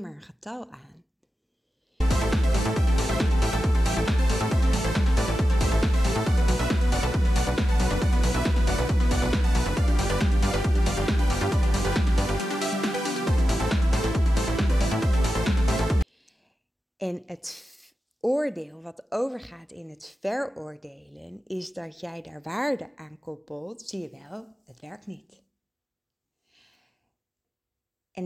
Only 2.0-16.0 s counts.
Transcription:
Already playing: E3 G3 A3 C4 G4
2.10 A1 G3 C5 E5, kick, open hi-hat
2.21 A1 E4 A4, closed hi-hat
2.32 G3 A4, kick, snare, closed hi-hat
2.43 C4 C5 E5, closed hi-hat
2.54 A1 G3 A4, open hi-hat
2.65 A2 E4 A4, closed hi-hat
2.76 G3 E5 G5, kick, closed hi-hat
2.87 C4 A4, closed hi-hat
2.98 A1 G3 A4, open hi-hat
3.09 A1 E4 C5 E5, closed hi-hat
3.20 G3 A4, kick, snare, closed hi-hat
3.31 C4 A4, closed hi-hat
3.42 A2 G3 E5 G5, open hi-hat
3.53 A1 A4, closed hi-hat
3.64 G3 A4, kick, closed hi-hat
3.75 C4 A4, closed hi-hat
3.86 A1 G3 E5 G5, open hi-hat
3.97 A1 E4 A4, closed hi-hat
4.08 G3 A4, kick, snare, closed hi-hat
4.19 C4 C5 A5, closed hi-hat
4.29 A1 G3 A4, open hi-hat
4.40 A2 E4 A4, closed hi-hat
4.51 G3 C5 E5, kick, closed hi-hat
4.62 C4 A4, closed hi-hat
4.73 A1 G3 A4, open hi-hat
4.84 A1 E4 A4 C5, closed hi-hat
4.95 G3 A4, kick, snare, closed hi-hat
5.06 C4 A4, snare, closed hi-hat
5.17 A2 G3 B4 D5, open hi-hat
5.28 A1 E4 A4, closed hi-hat
5.39 G3 A4, kick, closed hi-hat
5.50 C4 A4, closed hi-hat
5.61 A1 G3 C5 E5, kick, open hi-hat
5.72 A1 E4 A4
5.83 G3 A4, kick, snare, closed hi-hat
5.94 C4 C5 E5, closed hi-hat
6.04 A1 G3 A4, open hi-hat
6.15 A2 E4 A4, closed hi-hat
6.26 D3 F#3 B3 F#4 D5 F#5, kick, closed hi-hat
6.37 B3 B4, closed hi-hat
6.48 B1 F#3 B4, open hi-hat
6.59 B1 D4 B4 E5, closed hi-hat
6.70 F#3 B4, kick, snare, closed hi-hat
6.81 B3 B4, closed hi-hat
6.92 F#1 F#3 D5 F#5, open hi-hat
7.03 B1 A4 B4, closed hi-hat
7.14 F#3 B4, kick, closed hi-hat
7.25 B3 B4, closed hi-hat
7.36 B1 F#3 D5 F#5, open hi-hat
7.47 B1 D4 B4, closed hi-hat
7.58 F#3 B4, kick, snare, closed hi-hat
7.69 B3 F#5 A5, closed hi-hat
7.80 B1 F#3 B4, open hi-hat
7.91 F#1 D4 B4, closed hi-hat
8.01 F#3 E4 D5 F#5, kick, closed hi-hat
8.12 B3 B4, closed hi-hat
8.23 B1 F#3 B4, open hi-hat
8.34 B1 D4 B4 E5, closed hi-hat
8.45 F#3 B4, kick, snare, closed hi-hat
8.56 B3 B4, snare, closed hi-hat
8.67 F#1 F#3 D5 F#5, open hi-hat
8.78 B1 D4 B4, closed hi-hat
8.89 F#3 B4, kick, closed hi-hat
9.00 B3 B4, closed hi-hat
9.11 B1 F#3 D5 F#5, kick, open hi-hat
9.22 B1 D4 B4, closed hi-hat
9.33 F#3 B4, kick, snare, closed hi-hat
9.44 B3 F#5 A5, closed hi-hat
9.55 B1 F#3 B4, open hi-hat
9.66 F#1 D4 B4, closed hi-hat
9.77 D3 F3 G3 F4 D5 F5, kick, closed hi-hat
9.88 D4 G4, closed hi-hat
9.99 G1 G3 G4, open hi-hat
10.10 G1 F4 B4 D5, closed hi-hat
10.21 G3 G4, kick, snare, closed hi-hat
10.32 D4 G4, closed hi-hat
10.42 G2 G3 D5 F5, open hi-hat
10.54 G1 G4 B4, closed hi-hat
10.64 G3 G4, kick, closed hi-hat
10.75 D4 G4, closed hi-hat
10.86 G1 G3 D5 F5, open hi-hat
10.97 G1 F4 G4, closed hi-hat
11.08 G3 G4, kick, snare, closed hi-hat
11.19 D4 B4 G5, closed hi-hat
11.30 G1 G3 G4, open hi-hat
11.41 G2 F4 G4, closed hi-hat
11.52 G3 B4 D5, kick, closed hi-hat
11.63 D4 G4, closed hi-hat
11.74 G1 G3 G4, open hi-hat
11.85 G1 F4 G4 B4, closed hi-hat
11.96 G3 G4, kick, snare, closed hi-hat
12.07 D4 G4, snare, closed hi-hat
12.18 G2 G3 B4 D5, open hi-hat
12.29 G1 F4 G4, closed hi-hat
12.40 G3 G4, closed hi-hat
12.50 D4 G4, closed hi-hat
12.61 D4 G4 E5, open hi-hat
12.72 G3 G4, closed hi-hat
12.83 F4 G4, snare, closed hi-hat
12.94 B3 B4 G5, closed hi-hat
13.05 D4 G4, open hi-hat
13.16 G4, closed hi-hat
13.27 E3 G3 A3 C4 G4 A4 C5, kick, closed hi-hat
13.38 C4 E4, closed hi-hat
13.49 A1 G3 E4, open hi-hat
13.60 A1 C4 E4 A4, closed hi-hat
13.71 G3 E4, kick, snare, closed hi-hat
13.82 C4 E4, closed hi-hat
13.93 A2 G3 A4 C5, open hi-hat
14.04 A1 E4 A4, closed hi-hat
14.14 G3 E4, kick, closed hi-hat
14.25 C4 E4, closed hi-hat
14.36 A1 G3 A4 C5, open hi-hat
14.47 A1 E4, closed hi-hat
14.58 G3 E4, kick, snare, closed hi-hat
14.69 C4 B4 D5, closed hi-hat
14.80 A1 G3 E4, open hi-hat
14.91 A2 E4, closed hi-hat
15.02 G3 C5 E5, kick, closed hi-hat
15.13 C4 A4, closed hi-hat
15.24 A1 G3 A4, open hi-hat
15.35 A1 E4 A4 C5, closed hi-hat
15.46 G3 A4, kick, snare, closed hi-hat
15.57 C4 A4, snare, closed hi-hat
15.68 A2 G3 C5 E5, open hi-hat
15.79 A1 E4 A4, closed hi-hat
15.90 G3 A4, kick, closed hi-hat

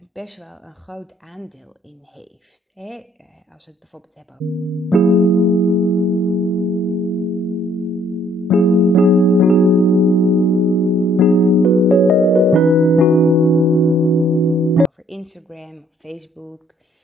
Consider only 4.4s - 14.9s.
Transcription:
4.92 F#3 A#3 E4 G#4
8.50 F#3 A#3 E4 G#4
8.95 F#3 B3 D#4 G#4
9.40 F#3 B3 D#4 F#4
9.50 G#4
11.19 F#3 B3 D#4 G#4
11.65 F#4 B4
11.91 G#4 C#5
12.10 A#4 D#5
12.36 F#4 B4
12.53 E3 C#4 D#4 B4
12.98 E3 C#4 D#4 F#4
14.77 E3 C#4 D#4 C#5

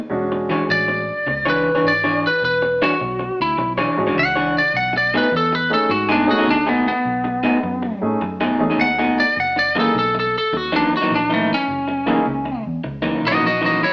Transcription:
0.10 E1 G#3 C#4 D4 F#4
0.32 muted clean electric guitar stroke
0.50 E3 D4 G#4 C#5
0.69 A1 D5, muted clean electric guitar stroke
0.88 muted clean electric guitar stroke
1.27 C#2, muted clean electric guitar stroke
1.45 E3 D4 G#4 C#5
1.50 B4
1.75 E3 D4 G#4 C#5
1.84 G#1
1.88 D5
2.04 E3 D4 G#4 C#5
2.27 B4
2.42 E1 B4
2.62 muted clean electric guitar stroke
2.82 E3 D4 F#4 G#4 C#5
3.00 B1, muted clean electric guitar stroke
3.19 muted clean electric guitar stroke
3.40 D2 E4
3.58 B1, muted clean electric guitar stroke
3.78 E3 D4 G#4 C#5
3.97 A1 G#3 C#4 D4 F#4
4.07 E3 D4 G#4 C#5
4.16 C#2 F#5
4.35 E3 D4 G#4 C#5
4.58 D5
4.74 B1 F#5
4.93 muted clean electric guitar stroke
4.97 D5
5.14 B2 A3 D#4 G#4 B4
5.32 E2, muted clean electric guitar stroke
5.37 A4
5.53 B4, muted clean electric guitar stroke
5.70 A3 C#4 D#4 G#4 A4
5.89 G#2 F#4, muted clean electric guitar stroke
6.09 B2 A3 D4 D#4 G#4
6.27 A3 C#4 D#4 F#4 G#4
6.38 B2 A3 D#4 G#4
6.48 D#2 D4
6.66 B2 A3 B3 D#4 G#4
6.88 B3
7.05 B1
7.24 muted clean electric guitar stroke
7.43 B2 A3 D#4 G#4
7.63 F#2, muted clean electric guitar stroke
7.83 muted clean electric guitar stroke
8.01 A2 A3 C#4 D#4 G#4
8.21 F#2, muted clean electric guitar stroke
8.41 B2 A3 D#4 G#4
8.59 E2 A3 C#4 D#4 G#4
8.70 B2 A3 D#4 G#4
8.78 D#2 F#5
8.98 B2 A3 D#4 G#4
9.20 D5
9.37 F#1 F#5
9.56 D5, muted clean electric guitar stroke
9.75 F#2 E3 A#3 D#4 E4 G#4
9.80 A4
9.95 B1, muted clean electric guitar stroke
9.99 A4
10.15 muted clean electric guitar stroke
10.20 A4
10.38 A4
10.53 D#2, muted clean electric guitar stroke
10.57 F#4
10.72 F#2 E3 A#3 D4 D#4
10.97 F#4
11.01 F#2 E3 A#3 D#4
11.11 A#1
11.15 D4
11.29 F#2 E3 A#3 D#4
11.34 A3
11.54 C#4
11.68 F#1
11.88 muted clean electric guitar stroke
12.06 F#2 E3 A#3 D#4 E4 G#4
12.25 C#2, muted clean electric guitar stroke
12.45 muted clean electric guitar stroke
12.66 E2
12.84 C#2, muted clean electric guitar stroke
13.02 F#2 E3 A#3 D#4
13.24 B1 F#4 D#5
13.31 F#2 E3 A#3 D#4
13.41 A#1
13.46 F#4 D#5
13.61 F#2 E3 A#3 D#4
13.65 F#4 D#5
13.83 E4 C#5

